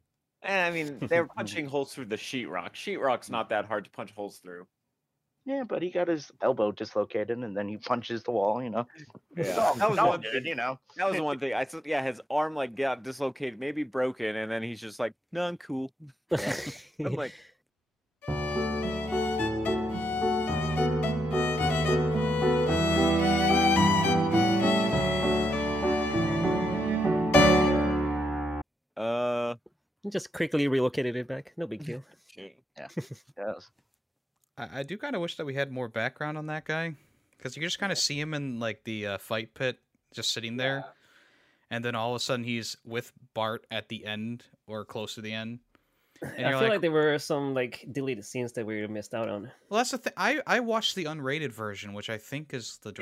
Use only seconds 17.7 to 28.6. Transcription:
18.26 grand piano D2, violin D5
18.55 grand piano A3 F#4 A4
18.82 cello F#3, violin E5
19.10 grand piano A3 F#4 A4, violin F#5
19.39 grand piano A2, violin A5
19.65 grand piano A3 F#4 A4, violin E5
19.93 cello F#3, violin F#5
20.21 grand piano A3 F#4 A4
20.48 grand piano D#2, violin D#5
20.77 grand piano B3 F#4 A4, violin F#5
21.03 cello A3, violin E5
21.32 grand piano B3 F#4 A4, violin D#5
21.60 grand piano D#2, violin F#5
21.72 violin E5
21.85 grand piano B3 F#4 A4, violin D#5
22.14 cello A3, violin B4
22.42 grand piano B3 F#4 A4
22.68 grand piano E2, cello G3, violin E5
22.96 grand piano B3 E4 G4
23.21 violin F#5
23.49 grand piano B3 E4 G4, violin G5
23.76 grand piano G2, cello E3, violin B5
24.04 grand piano B3 E4 G4, violin G5
24.33 grand piano A2, cello G3, violin F#5
24.62 grand piano A3 C#4 G4, violin E5
24.92 grand piano D2, cello F#3, violin E5
25.23 grand piano A3 D4 F#4
25.52 cello D3, violin D5
25.82 grand piano A3 D4 F#4
26.13 grand piano A2, cello E3
26.43 cello F#3, grand piano A3 D4 F#4
26.74 cello A3
27.04 cello E3, grand piano A3 D4 F#4
27.34 grand piano D2 D3 A3 D4 F#4 D5, cello F#3, violin D5

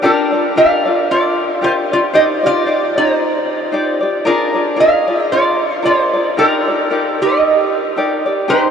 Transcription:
0.02 resonator guitar played with a steel bar D4 A#4, ukulele F4 G4 A#4 D5
0.32 ukulele F4 G4 D5
0.56 ukulele F4 G4 A#4 D5, resonator guitar played with a steel bar A#4 F5
0.85 ukulele F4 G4 D5
1.11 resonator guitar played with a steel bar F4 D5
1.61 ukulele F4 G4 A#4 D5, resonator guitar played with a steel bar F4 C5
1.92 resonator guitar played with a steel bar F4 D5, ukulele F4 G4 D5
2.13 ukulele D#4 G4 C5 D5, resonator guitar played with a steel bar G4 D#5
2.43 ukulele D#4 G4 D5, resonator guitar played with a steel bar F4 D5
2.66 ukulele D#4 G4 C5 D5
2.96 ukulele D#4 G4 D5, resonator guitar played with a steel bar D#4 C5
3.72 ukulele D#4 G4 C5 D5
4.01 ukulele D#4 G4 D5
4.25 resonator guitar played with a steel bar D4 A#4, ukulele F4 G#4 A#4 D5
4.54 ukulele F4 G#4 D5
4.76 ukulele F4 G#4 A#4 D5
4.80 resonator guitar played with a steel bar G#4 F5
5.08 ukulele F4 G#4 D5
5.22 resonator guitar played with a steel bar D#5
5.32 resonator guitar played with a steel bar F4 D5
5.82 ukulele F4 G#4 A#4 D5, resonator guitar played with a steel bar F4 C5
6.13 ukulele F4 G#4 D5
6.37 resonator guitar played with a steel bar D4 A#4, ukulele D#4 G4 A#4 D5
6.68 ukulele D#4 G4 D5
6.90 ukulele D#4 G4 A#4 D5
7.21 ukulele D#4 G4, resonator guitar played with a steel bar G4 D#5
7.96 ukulele D#4 G4 A#4 D5
8.26 ukulele D#4 G4 D5
8.48 ukulele D#4 G4 G#4 C5, resonator guitar played with a steel bar D#4 C5

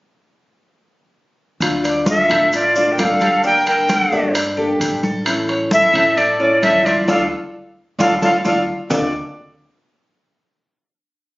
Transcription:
1.60 upright bass D2, nylon-string guitar D3 A3 D4 F4, high conga, high timbale, maracas
1.84 cuban tres D5, high conga, high timbale, maracas
2.06 cuban tres F4, flute A4 E5, high conga, maracas
2.29 upright bass A1, nylon-string guitar A3 D4 F4, cuban tres A4, high conga, high timbale, maracas
2.53 flute F4 D5, muted nylon-string guitar stroke, high conga, high timbale, maracas
2.76 nylon-string guitar A3 D4 F4, cuban tres D4, high conga, maracas
2.92 flute A#4 G5
2.97 upright bass G1, nylon-string guitar D3 A3 D4 F4, flute A4 F5, high conga, high timbale, low timbale, maracas
3.21 cuban tres G4, high conga, high timbale, maracas
3.43 nylon-string guitar D3 G3 A#3 D4, cuban tres D4, flute A#4 G5, maracas
3.66 flute A#4 G5, cuban tres A5, high conga, high timbale, maracas
3.89 high conga, high timbale, maracas
4.12 upright bass G2, nylon-string guitar G3 A#3 D4 A4, cuban tres D4, high conga, maracas
4.35 muted nylon-string guitar stroke, high conga, high timbale, maracas
4.57 nylon-string guitar G3 A#3 D4 A4, cuban tres G4, high conga
4.80 upright bass A2, nylon-string guitar G3 D4 A4, high conga, high timbale, maracas
5.03 cuban tres A4, high conga, maracas
5.25 nylon-string guitar E3 A3 C#4 E4, high conga, high timbale, maracas
5.49 cuban tres C#5, high conga, high timbale
5.71 cuban tres E4, flute A4 E5, high conga, maracas
5.93 upright bass A2, nylon-string guitar A3 C#4 E4, cuban tres A4, high conga, high timbale, maracas
6.16 flute A4 D5, muted nylon-string guitar stroke, high conga, high timbale, maracas
6.40 nylon-string guitar A3 C#4 E4, cuban tres C#4, high conga
6.61 upright bass D2, nylon-string guitar E3 A3 C#4 E4, flute A4 E5, high conga, high timbale, maracas
6.83 flute F4 D5, cuban tres F4, high conga, high timbale, maracas
7.08 upright bass D2, nylon-string guitar A3 D4 F4, cuban tres D4 F4 A4, flute A4 F5, high conga, high timbale, maracas
7.99 upright bass D2, nylon-string guitar A3 D4 F4, cuban tres D4 F4 A4, flute A4 F5, high conga, high timbale, maracas
8.22 upright bass D2, nylon-string guitar A3 D4 F4, cuban tres D4 F4 A4, flute A4 F5, high conga, high timbale, maracas
8.45 upright bass D2, nylon-string guitar A3 D4 F4, cuban tres D4 F4 A4, flute A4 F5, high conga, high timbale, maracas
8.90 upright bass D2, nylon-string guitar D3 A3 D4 F4, cuban tres D4 A4 D5, low conga, low timbale, maracas

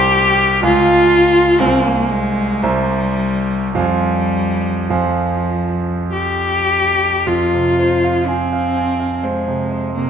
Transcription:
Already playing: grand piano C2 C5 G5 C6, cello G4
0.63 grand piano C#2 F5 G#5, cello F4
1.60 grand piano C2 C5 F5 G#5, cello C4
1.86 cello A#3
2.09 cello G#3
2.62 grand piano C2 C5 E5 A#5, cello G3
3.75 grand piano F2 C5 F5 G#5, cello G3
4.90 grand piano F2 C5 F5 G#5, cello F3
6.13 cello G4
7.27 grand piano F2, cello F4
7.54 grand piano C3
7.79 grand piano C5
8.04 grand piano F5
8.27 cello C4, grand piano G#5
8.53 grand piano F5
8.77 grand piano G#5
9.00 grand piano F5
9.23 cello G#3, grand piano C5
9.48 grand piano C3
9.72 grand piano C5
9.95 grand piano C3, cello A#3

